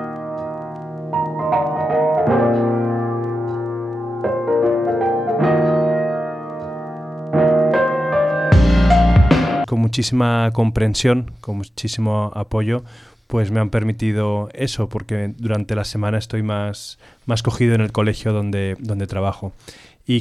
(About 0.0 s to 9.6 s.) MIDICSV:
0, 0, Header, 1, 4, 480
1, 0, Start_track
1, 0, Key_signature, -2, "major"
1, 0, Tempo, 779221
1, 1410, Time_signature, 4, 2, 24, 8
1, 5940, End_track
2, 0, Start_track
2, 0, Title_t, "Upright piano"
2, 0, Program_c, 0, 0
2, 0, Control_c, 0, 64, 127
2, 0, Note_on_c, 0, 51, 80
2, 0, Note_on_c, 0, 58, 77
2, 0, Note_on_c, 0, 65, 73
2, 0, Note_on_c, 0, 66, 73
2, 0, Note_on_c, 0, 75, 93
2, 198, Note_off_c, 0, 51, 0
2, 202, Note_off_c, 0, 58, 0
2, 206, Note_off_c, 0, 65, 0
2, 209, Note_off_c, 0, 66, 0
2, 214, Note_off_c, 0, 75, 0
2, 696, Note_on_c, 0, 82, 60
2, 857, Note_on_c, 0, 84, 50
2, 861, Note_on_c, 0, 75, 49
2, 917, Note_off_c, 0, 82, 0
2, 933, Note_off_c, 0, 84, 0
2, 935, Note_off_c, 0, 75, 0
2, 937, Note_on_c, 0, 78, 74
2, 938, Note_on_c, 0, 82, 74
2, 942, Note_on_c, 0, 74, 58
2, 1076, Note_off_c, 0, 78, 0
2, 1083, Note_on_c, 0, 75, 59
2, 1159, Note_off_c, 0, 75, 0
2, 1162, Note_off_c, 0, 82, 0
2, 1164, Note_off_c, 0, 74, 0
2, 1168, Note_on_c, 0, 75, 71
2, 1171, Note_on_c, 0, 78, 63
2, 1172, Note_on_c, 0, 70, 57
2, 1315, Note_off_c, 0, 78, 0
2, 1316, Note_off_c, 0, 70, 0
2, 1335, Note_on_c, 0, 77, 53
2, 1339, Note_on_c, 0, 69, 48
2, 1392, Note_off_c, 0, 75, 0
2, 1396, Note_on_c, 0, 46, 76
2, 1402, Note_on_c, 0, 58, 74
2, 1410, Note_on_c, 0, 60, 77
2, 1416, Note_on_c, 0, 67, 80
2, 1417, Control_c, 0, 64, 0
2, 1426, Note_on_c, 0, 72, 70
2, 1467, Note_on_c, 0, 74, 83
2, 1469, Note_off_c, 0, 72, 0
2, 1544, Control_c, 0, 64, 127
2, 1557, Note_off_c, 0, 77, 0
2, 1559, Note_off_c, 0, 69, 0
2, 2117, Note_off_c, 0, 46, 0
2, 2121, Note_off_c, 0, 58, 0
2, 2125, Note_off_c, 0, 60, 0
2, 2128, Note_off_c, 0, 67, 0
2, 2153, Note_off_c, 0, 74, 0
2, 2613, Note_on_c, 0, 72, 60
2, 2757, Note_off_c, 0, 72, 0
2, 2757, Note_on_c, 0, 70, 67
2, 2761, Note_on_c, 0, 62, 52
2, 2843, Note_off_c, 0, 70, 0
2, 2845, Note_off_c, 0, 62, 0
2, 2849, Note_on_c, 0, 74, 66
2, 2854, Note_on_c, 0, 65, 66
2, 2995, Note_off_c, 0, 74, 0
2, 2997, Note_off_c, 0, 65, 0
2, 2998, Note_on_c, 0, 77, 53
2, 3002, Note_on_c, 0, 69, 48
2, 3084, Note_off_c, 0, 77, 0
2, 3086, Note_off_c, 0, 69, 0
2, 3086, Note_on_c, 0, 79, 65
2, 3090, Note_on_c, 0, 70, 45
2, 3233, Note_off_c, 0, 79, 0
2, 3235, Note_off_c, 0, 70, 0
2, 3247, Note_on_c, 0, 77, 50
2, 3250, Note_on_c, 0, 69, 49
2, 3318, Note_on_c, 0, 51, 75
2, 3325, Note_on_c, 0, 58, 78
2, 3333, Note_on_c, 0, 65, 74
2, 3338, Control_c, 0, 64, 0
2, 3342, Note_on_c, 0, 66, 71
2, 3349, Note_on_c, 0, 75, 94
2, 3461, Control_c, 0, 64, 127
2, 3473, Note_off_c, 0, 77, 0
2, 3474, Note_off_c, 0, 69, 0
2, 4038, Note_off_c, 0, 51, 0
2, 4042, Note_off_c, 0, 58, 0
2, 4046, Note_off_c, 0, 65, 0
2, 4051, Note_off_c, 0, 66, 0
2, 4054, Note_off_c, 0, 75, 0
2, 4515, Note_on_c, 0, 51, 80
2, 4520, Note_on_c, 0, 58, 68
2, 4530, Note_on_c, 0, 65, 67
2, 4537, Note_on_c, 0, 66, 62
2, 4546, Note_on_c, 0, 75, 77
2, 4765, Note_on_c, 0, 72, 88
2, 5005, Note_on_c, 0, 74, 97
2, 5015, Note_off_c, 0, 72, 0
2, 5071, Note_off_c, 0, 51, 0
2, 5074, Note_off_c, 0, 58, 0
2, 5079, Note_off_c, 0, 65, 0
2, 5082, Note_off_c, 0, 66, 0
2, 5087, Note_off_c, 0, 75, 0
2, 5251, Note_on_c, 0, 55, 58
2, 5252, Note_on_c, 0, 60, 57
2, 5257, Control_c, 0, 64, 0
2, 5259, Note_on_c, 0, 62, 72
2, 5353, Control_c, 0, 64, 127
2, 5484, Note_on_c, 0, 77, 110
2, 5502, Note_off_c, 0, 74, 0
2, 5940, Note_off_c, 0, 55, 0
2, 5940, Note_off_c, 0, 60, 0
2, 5940, Note_off_c, 0, 62, 0
2, 5940, Note_off_c, 0, 77, 0
2, 5940, End_track
3, 0, Start_track
3, 0, Title_t, "Sub bass"
3, 0, Program_c, 1, 38
3, 5251, Note_on_c, 1, 34, 106
3, 5619, Note_off_c, 1, 34, 0
3, 5940, End_track
4, 0, Start_track
4, 0, Title_t, "Drums"
4, 5249, Note_on_c, 9, 36, 124
4, 5250, Note_on_c, 9, 49, 100
4, 5257, Note_on_c, 9, 42, 87
4, 5310, Note_off_c, 9, 36, 0
4, 5312, Note_off_c, 9, 49, 0
4, 5319, Note_off_c, 9, 42, 0
4, 5484, Note_on_c, 9, 42, 58
4, 5546, Note_off_c, 9, 42, 0
4, 5643, Note_on_c, 9, 36, 89
4, 5704, Note_off_c, 9, 36, 0
4, 5734, Note_on_c, 9, 38, 119
4, 5741, Note_on_c, 9, 42, 75
4, 5795, Note_off_c, 9, 38, 0
4, 5802, Note_off_c, 9, 42, 0
4, 5940, End_track
0, 0, End_of_file